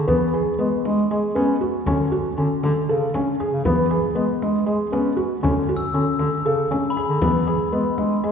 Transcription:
0.08 bass clarinet E3, felt piano B3, frame drum
0.20 bass clarinet E3
0.34 felt piano G#4
0.59 bass clarinet G#3, felt piano B3
0.85 bass clarinet G#3, frame drum
1.10 bass clarinet G#3, felt piano G#4
1.35 felt piano B3, bass clarinet C#4, frame drum
1.61 felt piano F#4, frame drum
1.86 bass clarinet D3, felt piano C#4, frame drum
1.99 bass clarinet D3
2.12 felt piano F#4
2.38 bass clarinet D3, felt piano C#4
2.63 bass clarinet D3, frame drum
2.88 bass clarinet C#3, felt piano A4
3.14 felt piano C#4, frame drum
3.40 felt piano G#4, frame drum
3.53 bass clarinet C#3
3.65 bass clarinet E3, felt piano B3, frame drum
3.78 bass clarinet E3
3.90 felt piano G#4
4.15 bass clarinet G#3, felt piano B3
4.41 bass clarinet G#3, frame drum
4.66 bass clarinet G#3, felt piano G#4
4.92 felt piano B3, bass clarinet C#4, frame drum
5.17 felt piano F#4, frame drum
5.42 bass clarinet D3, felt piano C#4, frame drum
5.56 bass clarinet D3
5.69 felt piano F#4
5.77 glockenspiel E6
5.94 bass clarinet D3, felt piano C#4
6.19 bass clarinet D3, frame drum
6.45 bass clarinet C#3, felt piano A4
6.71 felt piano C#4, frame drum
6.90 glockenspiel B5
6.97 felt piano G#4, frame drum
7.09 bass clarinet D3
7.22 bass clarinet E3, felt piano B3, frame drum
7.34 bass clarinet E3
7.47 felt piano G#4
7.72 bass clarinet G#3, felt piano B3
7.98 bass clarinet G#3, frame drum
8.23 bass clarinet G#3, felt piano G#4

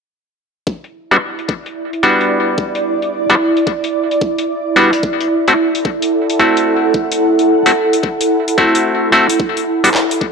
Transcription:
0.66 ambient pad E4, kick
0.84 closed hi-hat
0.99 ambient pad D5
1.11 clav G3 B3 D4 F#4, closed hi-hat
1.39 closed hi-hat
1.49 kick
1.66 closed hi-hat
1.93 closed hi-hat
2.03 clav G3 B3 D4 F#4
2.21 closed hi-hat
2.58 kick
2.75 closed hi-hat
3.02 closed hi-hat
3.30 clav G3 B3 D4 F#4, closed hi-hat
3.57 closed hi-hat
3.67 kick
3.84 closed hi-hat
4.11 closed hi-hat
4.21 kick
4.38 closed hi-hat
4.76 clav G3 B3 D4 F#4
4.93 closed hi-hat
5.03 kick
5.21 ambient pad A4, closed hi-hat
5.48 clav A3 C4 E4 F#4, closed hi-hat
5.55 ambient pad F#5
5.75 closed hi-hat
5.85 kick
6.02 closed hi-hat
6.30 closed hi-hat
6.40 clav A3 C4 E4 F#4
6.57 closed hi-hat
6.94 kick
7.12 closed hi-hat
7.39 closed hi-hat
7.66 clav A3 C4 E4 F#4, closed hi-hat
7.93 closed hi-hat
8.03 kick
8.21 closed hi-hat
8.48 closed hi-hat
8.58 clav A3 C4 E4 F#4, kick
8.75 closed hi-hat
9.12 clav A3 C4 E4 F#4
9.30 closed hi-hat
9.40 kick
9.57 closed hi-hat
9.69 ambient pad D5
9.84 clav G3 B3 D4 F#4, closed hi-hat
9.94 clap
10.11 closed hi-hat
10.21 kick

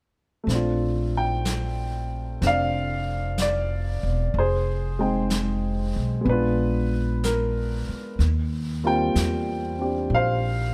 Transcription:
0.44 upright bass A#1, grand piano A3
0.48 grand piano C4 D4, brush sweep, snare
0.55 grand piano F4
1.17 grand piano G5
1.45 brush sweep, snare, hi-hat pedal
2.41 upright bass F1, grand piano C4 D4, brush sweep, snare
2.47 grand piano D5 F5
3.38 brush sweep, snare, hi-hat pedal
3.42 grand piano D5
4.03 upright bass E1
4.34 upright bass F1, brush sweep
4.38 grand piano G#4 C5
4.99 grand piano G#3 C4 D#4 G5
5.30 brush sweep, snare, hi-hat pedal
5.96 upright bass B1
6.21 grand piano G#3 B3
6.25 upright bass A#1, grand piano D4, brush sweep
6.29 grand piano F4 B4
7.24 grand piano A#4, brush sweep, snare, hi-hat pedal
7.88 muted upright bass stroke
8.19 upright bass D#2, brush sweep, snare
8.84 grand piano G3 A#3 C4 F4 G5
9.15 upright bass E2, brush sweep, snare, hi-hat pedal
9.79 grand piano C4 D4 G4
10.10 upright bass A#1, brush sweep
10.14 grand piano C5 F5

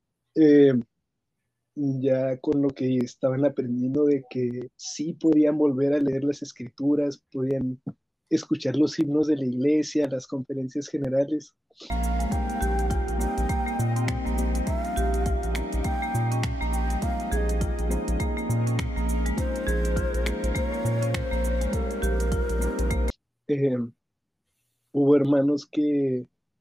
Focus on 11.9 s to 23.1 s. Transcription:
Already playing: felt piano F3 G#3 C#4 D#4 C5, synth drone A#4 F5, ney F5
11.90 analog synth bass A#1, marimba A#3, shaker
12.03 shaker
12.19 marimba G#3, closed hi-hat, shaker
12.30 felt piano G3 A#3 C4 D#4, marimba A#3, synth drone C4 A#4 D#5, ney G5, kick, closed hi-hat, shaker
12.34 felt piano G4
12.50 closed hi-hat, shaker
12.61 analog synth bass A#1, marimba G4, shaker
12.79 closed hi-hat, shaker
12.90 marimba F4, kick, closed hi-hat, shaker
13.08 analog synth bass A#1, closed hi-hat, shaker
13.18 felt piano G3 A#3 C4 D#4, marimba A#3, ney G5, shaker
13.22 felt piano G4
13.37 analog synth bass A#1, closed hi-hat, shaker
13.49 marimba A#3, kick, closed hi-hat, shaker
13.67 marimba A#3, shaker
13.79 analog synth bass A#2, shaker
13.96 marimba C4, closed hi-hat, shaker
14.07 felt piano G3 A#3 C4 D#4 C5, finger snap, kick, closed hi-hat, shaker
14.26 analog synth bass A#1, marimba A#3, shaker
14.37 felt piano G3 A#3 C4 D#4 G4, shaker
14.55 marimba G3, closed hi-hat, shaker
14.65 felt piano F3 G3 A#3 C#4, marimba A#3, synth drone G4 D#5, ney E5, kick, closed hi-hat, shaker
14.69 felt piano D#4
14.80 ney F5
14.85 closed hi-hat, shaker
14.96 analog synth bass A#1, marimba G4, shaker
15.14 closed hi-hat, shaker
15.26 marimba F4, kick, closed hi-hat, shaker
15.43 analog synth bass A#1, closed hi-hat, shaker
15.53 felt piano F3 G3 A#3 C#4, marimba A#3, finger snap, shaker
15.57 felt piano D#4
15.73 analog synth bass A#1, closed hi-hat, shaker
15.84 marimba A#3, ney G5, kick, closed hi-hat, shaker
16.02 marimba A#3, shaker
16.14 analog synth bass A#2, shaker
16.31 marimba C#4, closed hi-hat, shaker
16.43 finger snap, kick, closed hi-hat, shaker
16.61 analog synth bass A#1, marimba A#3, shaker
16.73 ney G5, shaker
16.90 marimba G3, closed hi-hat, shaker
17.00 felt piano F3 G#3 C4 C#4 D#4, marimba A#3, synth drone G#4 A#4, ney F5, kick, closed hi-hat, shaker
17.20 closed hi-hat, shaker
17.32 analog synth bass A#1, marimba G#4, ney F5, shaker
17.37 ney D#5
17.49 closed hi-hat, shaker
17.61 marimba F4, kick, closed hi-hat, shaker
17.79 analog synth bass A#1, closed hi-hat, shaker
17.88 felt piano F3 G#3 C#4 D#4 C5, marimba A#3, shaker
18.08 analog synth bass A#1, closed hi-hat, shaker
18.20 marimba A#3, kick, closed hi-hat, shaker
18.37 marimba A#3, shaker
18.49 analog synth bass A#2, shaker
18.67 marimba C#4, closed hi-hat, shaker
18.79 finger snap, kick, closed hi-hat, shaker
18.96 analog synth bass A#1, marimba A#3, shaker
19.09 shaker
19.26 marimba G#3, closed hi-hat, shaker
19.35 felt piano F3 G#3 C4 C#4, marimba A#3, ney C5, synth drone F5, kick, closed hi-hat, shaker
19.40 felt piano D#4
19.56 closed hi-hat, shaker
19.67 analog synth bass A#1, marimba G#4, shaker
19.85 closed hi-hat, shaker
19.96 marimba F4, kick, closed hi-hat, shaker
20.14 analog synth bass A#1, closed hi-hat, shaker
20.24 felt piano F3 G#3 C#4 D#4 G#4, marimba A#3, finger snap, shaker
20.43 analog synth bass A#1, closed hi-hat, shaker
20.55 marimba A#3, ney C5, kick, closed hi-hat, shaker
20.68 ney C#5
20.72 marimba A#3, shaker
20.84 analog synth bass A#2, shaker
21.02 marimba C#4, closed hi-hat, shaker
21.14 ney C5, finger snap, kick, closed hi-hat, shaker
21.31 analog synth bass A#1, marimba A#3, shaker
21.45 shaker
21.61 marimba G#3, closed hi-hat, shaker
21.71 felt piano G3 A#3 C4 D#4 G4, marimba A#3, synth drone C4 A#4 D#5, ney A#4, kick, closed hi-hat, shaker
21.91 closed hi-hat, shaker
22.02 analog synth bass A#1, marimba G4, shaker
22.20 closed hi-hat, shaker
22.32 marimba F4, kick, closed hi-hat, shaker
22.49 analog synth bass A#1, closed hi-hat, shaker
22.59 felt piano G3 A#3 C4 D#4 G4, marimba A#3, shaker
22.79 analog synth bass A#1, closed hi-hat, shaker
22.90 marimba A#3, kick, closed hi-hat, shaker

